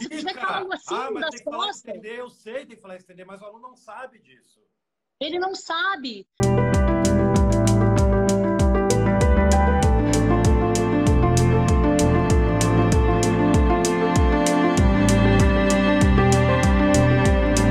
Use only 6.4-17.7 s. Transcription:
6.40 6.83 E1 medium
6.40 6.42 G3 medium
6.40 6.57 G3 medium
6.40 6.88 E4 medium
6.40 7.19 G4 medium
6.40 closed hi-hat soft
6.58 6.73 B4 medium
6.72 6.88 G3 medium
6.72 kick medium
6.72 closed hi-hat soft
6.88 6.97 E4 medium
7.04 7.28 E1 medium
7.04 7.19 G3 medium
7.04 closed hi-hat medium
7.19 7.34 G4 medium
7.34 8.38 A1 medium
7.34 7.50 G3 medium
7.34 kick medium
7.34 closed hi-hat soft
7.50 7.65 E4 medium
7.50 closed hi-hat soft
7.65 7.81 G3 medium
7.65 closed hi-hat medium
7.81 7.96 G4 medium
7.96 8.12 G3 medium
7.96 kick medium
7.96 closed hi-hat soft
8.12 8.28 G4 medium
8.27 8.43 G3 medium
8.27 closed hi-hat soft
8.44 8.59 E4 medium
8.59 8.74 G3 medium
8.59 kick medium
8.59 closed hi-hat soft
8.75 8.90 G4 medium
8.90 9.14 A1 medium
8.90 9.05 B4 medium
8.90 closed hi-hat medium
9.06 9.15 G3 medium
9.21 9.77 D2 medium
9.21 9.36 B4 medium
9.21 kick medium
9.21 closed hi-hat soft
9.37 9.46 G3 medium
9.52 9.61 G5 medium
9.52 closed hi-hat medium
9.67 9.82 B4 medium
9.83 10.85 A1 medium
9.83 14.74 F3 medium
9.83 9.98 A3 medium
9.83 17.71 C4 medium
9.83 17.71 D4 medium
9.83 kick loud
9.83 closed hi-hat soft
9.99 10.14 D4 medium
10.13 10.29 A3 medium
10.13 closed hi-hat medium
10.30 10.45 F4 medium
10.45 10.60 A3 medium
10.45 kick medium
10.45 closed hi-hat soft
10.61 10.76 F4 medium
10.75 10.91 A3 medium
10.75 closed hi-hat medium
10.92 11.07 D4 medium
11.07 11.78 E1 medium
11.07 11.22 A3 medium
11.07 kick medium
11.07 closed hi-hat soft
11.22 11.37 F4 medium
11.37 11.53 A3 medium
11.37 closed hi-hat medium
11.52 11.68 A4 medium
11.68 11.83 A3 medium
11.68 kick medium
11.68 closed hi-hat soft
11.84 11.93 D4 loud
11.99 12.23 E1 medium
11.99 12.14 A3 medium
11.99 closed hi-hat medium
12.15 12.30 F4 medium
12.30 13.33 A1 medium
12.30 12.45 A3 medium
12.30 kick loud
12.30 closed hi-hat soft
12.46 12.61 D4 medium
12.61 12.76 A3 medium
12.61 closed hi-hat medium
12.78 12.92 F4 medium
12.92 13.07 A3 medium
12.92 kick loud
12.92 closed hi-hat soft
13.08 13.23 F4 medium
13.23 13.39 A3 medium
13.23 closed hi-hat medium
13.39 13.54 D4 medium
13.54 13.69 A3 medium
13.54 kick loud
13.54 closed hi-hat soft
13.70 13.85 F4 medium
13.85 14.00 A3 medium
13.85 closed hi-hat medium
14.01 14.16 A4 medium
14.16 14.31 A3 medium
14.16 kick loud
14.16 closed hi-hat soft
14.32 14.41 D4 loud
14.46 14.62 A3 medium
14.46 closed hi-hat medium
14.63 14.78 F4 medium
14.77 15.80 A1 medium
14.77 14.93 G3 medium
14.77 17.71 G3 medium
14.77 kick loud
14.77 closed hi-hat soft
14.94 15.09 D4 medium
15.09 15.24 G3 medium
15.09 closed hi-hat medium
15.25 15.40 G4 medium
15.40 15.55 G3 loud
15.40 kick loud
15.40 closed hi-hat soft
15.56 15.70 G4 medium
15.70 15.86 G3 medium
15.70 closed hi-hat medium
15.87 16.01 D4 medium
16.01 16.73 E1 medium
16.01 16.17 G3 medium
16.01 kick loud
16.01 closed hi-hat soft
16.18 16.32 G4 loud
16.32 16.47 G3 medium
16.32 closed hi-hat medium
16.49 16.63 C5 medium
16.63 16.79 G3 medium
16.63 kick loud
16.63 closed hi-hat soft
16.79 16.88 D4 loud
16.94 17.18 E1 medium
16.94 17.09 G3 medium
16.94 closed hi-hat medium
17.11 17.25 G4 medium
17.25 17.71 A1 medium
17.25 17.41 G3 medium
17.25 kick loud
17.25 closed hi-hat soft
17.42 17.56 D4 medium
17.57 17.71 G3 medium
17.57 closed hi-hat medium

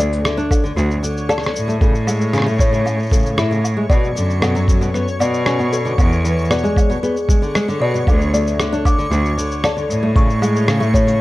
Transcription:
0.00 0.18 D2 medium
0.00 0.23 A3 medium
0.00 11.21 C#5 medium
0.00 0.23 D5 medium
0.00 11.21 C#6 medium
0.13 cabasa soft
0.25 0.37 D3 medium
0.25 cross-stick loud
0.25 cabasa soft
0.37 0.62 D4 medium
0.37 cabasa soft
0.51 0.76 A4 medium
0.51 kick loud
0.51 cabasa medium
0.51 low woodblock medium
0.64 0.71 D3 medium
0.64 cabasa soft
0.77 0.94 D2 loud
0.77 0.89 F#4 medium
0.77 cross-stick soft
0.77 cabasa soft
0.91 cabasa soft
1.03 1.28 D3 medium
1.03 cabasa medium
1.17 cabasa soft
1.29 1.41 A4 medium
1.29 1.54 D5 medium
1.29 cross-stick soft
1.29 cabasa soft
1.29 low woodblock medium
1.38 1.49 D3 medium
1.38 cross-stick medium
1.43 cross-stick medium
1.43 cabasa soft
1.55 3.31 A2 medium
1.55 cabasa medium
1.68 1.75 A3 medium
1.68 cabasa soft
1.81 1.94 C#3 medium
1.81 2.06 A4 medium
1.81 kick loud
1.81 cabasa soft
1.95 cabasa soft
2.07 2.32 G#3 medium
2.07 cabasa medium
2.07 low woodblock medium
2.21 cabasa soft
2.33 2.46 C#3 loud
2.33 cross-stick soft
2.33 cabasa soft
2.38 cross-stick medium
2.42 cross-stick medium
2.46 2.71 A3 medium
2.46 cabasa soft
2.50 cabasa soft
2.53 cabasa soft
2.55 cabasa soft
2.58 2.85 C#5 medium
2.58 kick loud
2.58 cabasa soft
2.60 cabasa medium
2.73 2.80 C#3 medium
2.73 cabasa soft
2.86 2.98 C#4 medium
2.86 cabasa soft
2.86 low woodblock medium
3.00 cabasa soft
3.03 cabasa soft
3.06 cabasa soft
3.09 3.36 C#3 medium
3.09 3.37 A4 medium
3.09 kick medium
3.09 cabasa soft
3.13 cabasa medium
3.16 cabasa soft
3.22 cabasa soft
3.26 cabasa soft
3.38 3.83 A2 medium
3.38 3.50 E4 medium
3.38 cross-stick medium
3.38 cabasa soft
3.51 3.58 C#3 medium
3.51 cabasa soft
3.64 cabasa medium
3.64 low woodblock medium
3.77 3.84 G#3 medium
3.90 4.07 B2 medium
3.90 4.02 B2 medium
3.90 4.15 D5 medium
3.90 kick loud
3.90 cabasa soft
4.04 cabasa soft
4.16 5.00 F#2 medium
4.16 4.41 D3 medium
4.16 cabasa medium
4.30 cabasa soft
4.42 4.54 B2 loud
4.42 4.67 A4 medium
4.42 cross-stick medium
4.42 cabasa soft
4.42 low woodblock medium
4.55 4.80 F#3 medium
4.55 cabasa soft
4.68 kick loud
4.68 cabasa medium
4.81 4.89 B2 medium
4.81 cabasa soft
4.94 5.07 B3 medium
4.94 cross-stick soft
4.94 cabasa soft
5.08 cabasa soft
5.20 5.92 B2 medium
5.20 5.45 B2 medium
5.20 5.45 D5 medium
5.20 cabasa medium
5.20 low woodblock medium
5.34 cabasa soft
5.46 5.59 C#4 medium
5.46 cross-stick loud
5.46 cabasa soft
5.59 5.67 B2 medium
5.59 cabasa soft
5.73 5.97 A4 medium
5.73 cabasa medium
5.85 5.93 D3 medium
5.85 cabasa soft
5.98 6.44 E2 medium
5.98 6.11 B2 medium
5.98 kick loud
5.98 cabasa soft
5.98 low woodblock medium
6.12 cabasa soft
6.25 6.49 E3 medium
6.25 cabasa medium
6.38 cabasa soft
6.45 cabasa soft
6.51 6.63 B2 medium
6.51 6.75 D5 medium
6.51 cross-stick medium
6.51 cabasa soft
6.58 cabasa soft
6.64 6.88 G#3 medium
6.64 cabasa soft
6.77 kick loud
6.77 cabasa medium
6.77 low woodblock medium
6.90 6.97 B2 medium
6.90 cabasa soft
7.03 7.15 B3 medium
7.03 7.28 G#4 medium
7.03 cabasa soft
7.17 cabasa soft
7.29 7.41 G#3 medium
7.29 kick loud
7.29 cabasa medium
7.42 7.54 D3 medium
7.42 cabasa soft
7.55 7.68 G#3 medium
7.55 cross-stick loud
7.55 cabasa soft
7.68 7.80 D3 loud
7.68 cabasa soft
7.81 7.98 B2 medium
7.81 8.06 D5 medium
7.94 8.06 B2 medium
7.94 cabasa soft
8.07 8.52 D2 medium
8.07 8.20 D3 medium
8.07 kick loud
8.07 cabasa soft
8.07 low woodblock medium
8.21 cabasa soft
8.34 8.58 A3 medium
8.34 8.58 D5 medium
8.34 cabasa medium
8.47 cabasa soft
8.59 8.72 D3 medium
8.59 cross-stick medium
8.59 cabasa soft
8.72 8.97 D4 medium
8.72 cabasa soft
8.85 9.10 D6 medium
8.85 kick loud
8.85 cabasa medium
8.85 low woodblock medium
8.99 9.06 D3 medium
8.99 cabasa soft
9.11 9.29 D2 loud
9.11 9.24 F#4 medium
9.11 cross-stick soft
9.11 cabasa soft
9.25 cabasa soft
9.38 9.62 D3 medium
9.38 cabasa medium
9.51 cabasa soft
9.64 9.76 A4 medium
9.64 9.89 D5 medium
9.64 cross-stick medium
9.64 cabasa soft
9.64 low woodblock medium
9.77 9.84 D3 medium
9.77 cabasa soft
9.89 11.21 A2 medium
9.89 cabasa medium
10.03 10.10 A3 medium
10.16 10.28 C#3 medium
10.16 10.41 C#6 medium
10.16 kick loud
10.16 cabasa soft
10.30 cabasa soft
10.42 10.67 G#3 medium
10.42 cabasa medium
10.42 low woodblock medium
10.56 cabasa soft
10.68 10.80 C#3 loud
10.68 cross-stick medium
10.68 cabasa soft
10.80 11.05 A3 medium
10.80 cabasa soft
10.94 11.19 C#5 medium
10.94 kick medium
10.94 cabasa medium
11.07 11.14 C#3 medium
11.07 cabasa soft

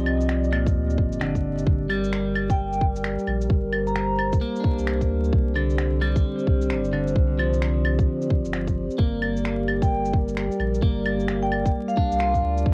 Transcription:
0.00 0.74 C2 loud
0.00 1.30 F3 medium
0.00 1.62 C4 medium
0.00 1.62 G4 medium
0.00 3.46 D5 medium
0.00 1.63 D#5 medium
0.06 claves medium
0.21 shaker medium
0.29 finger snap loud
0.44 shaker soft
0.52 1.86 A#2 medium
0.52 finger snap medium
0.52 claves medium
0.66 kick loud
0.66 shaker medium
0.75 0.97 D2 loud
0.90 shaker soft
0.98 1.19 G1 loud
0.98 kick loud
1.12 shaker medium
1.21 1.66 G1 medium
1.21 1.86 D3 medium
1.21 finger snap loud
1.35 kick medium
1.35 shaker soft
1.58 shaker medium
1.66 2.57 G1 loud
1.66 5.29 G3 medium
1.66 8.95 G4 medium
1.66 5.29 A#4 medium
1.66 kick loud
1.89 3.36 G3 medium
1.89 claves medium
2.04 shaker medium
2.13 finger snap loud
2.35 claves medium
2.50 2.81 G5 medium
2.50 kick loud
2.50 shaker medium
2.59 3.17 G1 loud
2.73 shaker soft
2.81 kick loud
2.96 shaker medium
3.04 finger snap loud
3.19 shaker soft
3.27 3.49 A#1 loud
3.27 claves soft
3.41 shaker medium
3.49 4.40 G1 loud
3.49 5.31 C5 medium
3.49 kick loud
3.72 claves medium
3.87 4.33 A#5 medium
3.87 shaker medium
3.95 finger snap loud
4.18 claves medium
4.32 kick loud
4.32 shaker medium
4.41 5.52 A#3 medium
4.56 shaker soft
4.60 5.68 D4 medium
4.64 kick loud
4.79 5.09 C2 medium
4.79 shaker medium
4.87 finger snap loud
5.01 kick medium
5.01 shaker soft
5.10 5.32 D2 loud
5.24 shaker medium
5.33 6.24 C2 loud
5.33 8.96 C4 medium
5.33 8.96 C5 medium
5.33 12.73 D5 medium
5.33 kick loud
5.56 6.92 D3 medium
5.56 claves medium
5.70 shaker medium
5.78 finger snap loud
6.01 7.48 G3 medium
6.01 claves medium
6.16 kick loud
6.16 shaker medium
6.39 shaker soft
6.47 6.72 C2 medium
6.47 kick loud
6.62 shaker medium
6.70 7.15 G1 medium
6.70 finger snap loud
6.85 shaker soft
6.93 8.39 D3 medium
6.93 claves soft
7.08 shaker medium
7.16 8.07 C2 loud
7.16 kick loud
7.39 8.85 F3 medium
7.39 claves medium
7.53 shaker medium
7.62 finger snap loud
7.85 claves medium
7.99 kick loud
7.99 shaker medium
8.22 shaker soft
8.30 kick loud
8.45 8.89 G1 loud
8.45 shaker medium
8.53 finger snap loud
8.67 kick medium
8.67 shaker soft
8.91 shaker medium
8.98 9.90 G1 loud
8.98 12.63 G3 medium
8.98 10.45 A#3 medium
8.98 12.62 G4 medium
8.98 12.62 A#4 medium
8.98 kick loud
9.22 claves medium
9.37 shaker medium
9.45 finger snap loud
9.68 claves medium
9.82 10.14 G5 medium
9.82 kick loud
9.82 shaker medium
9.90 10.49 G1 loud
10.05 shaker soft
10.13 kick loud
10.28 shaker medium
10.37 finger snap loud
10.52 shaker soft
10.59 10.81 A#1 loud
10.59 claves soft
10.74 shaker medium
10.82 11.73 G1 loud
10.82 12.29 A#3 medium
10.82 kick loud
11.06 claves medium
11.20 shaker medium
11.28 finger snap loud
11.42 11.66 G5 medium
11.52 claves medium
11.65 kick loud
11.65 shaker medium
11.88 12.51 F5 medium
11.88 shaker soft
11.97 12.73 D4 medium
11.97 kick loud
12.12 12.42 C2 medium
12.12 shaker medium
12.20 12.73 F4 medium
12.20 finger snap loud
12.34 kick medium
12.34 shaker soft
12.43 12.64 D2 loud
12.57 shaker medium
12.66 12.73 C2 loud
12.66 12.73 C4 medium
12.66 12.73 G4 medium
12.66 kick loud

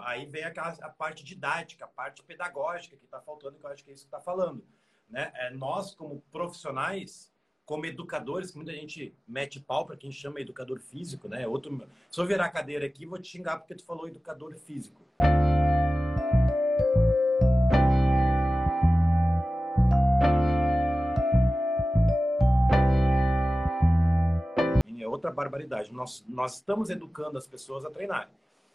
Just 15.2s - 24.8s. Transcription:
15.20 16.12 D2 loud
15.20 17.67 C4 medium
15.20 17.68 D4 medium
15.20 17.68 F4 medium
15.20 17.69 A4 medium
15.20 15.81 F5 loud
15.24 17.69 D5 medium
16.16 16.46 E5 medium
16.16 muted fingered electric bass stroke medium
16.33 16.46 B1 loud
16.48 16.80 D5 loud
16.79 17.43 C5 loud
16.79 muted fingered electric bass stroke soft
16.96 17.08 A1 medium
17.41 17.68 B1 loud
17.41 17.70 E5 loud
17.70 18.62 C2 loud
17.70 20.17 C4 medium
17.70 17.79 D4 soft
17.70 20.18 G4 medium
17.70 20.18 B4 medium
17.70 20.19 D5 medium
17.70 19.97 G5 loud
17.78 20.21 E3 medium
18.66 muted fingered electric bass stroke medium
18.83 19.38 E2 loud
19.77 19.92 B1 medium
19.91 20.23 C2 medium
19.91 21.12 F5 loud
20.21 21.12 D2 loud
20.21 22.67 C4 medium
20.21 22.67 D4 medium
20.21 22.68 F4 medium
20.21 22.68 A4 medium
20.21 22.68 D5 medium
21.16 22.12 E5 medium
21.16 muted fingered electric bass stroke medium
21.34 21.46 B1 loud
21.79 muted fingered electric bass stroke soft
21.95 22.08 A1 loud
22.09 22.41 D5 medium
22.41 22.68 B1 medium
22.41 24.23 G5 loud
22.69 23.61 C2 loud
22.69 24.53 C4 medium
22.69 22.78 D#4 medium
22.69 24.54 G4 medium
22.69 24.55 B4 medium
22.69 24.55 D5 medium
22.77 24.57 E4 medium
23.65 muted fingered electric bass stroke medium
23.82 24.37 E2 medium
24.57 24.81 E3 medium
24.57 24.81 C4 medium
24.57 24.81 G4 medium
24.57 24.81 B4 medium
24.57 24.81 D5 medium
24.75 24.81 B1 medium

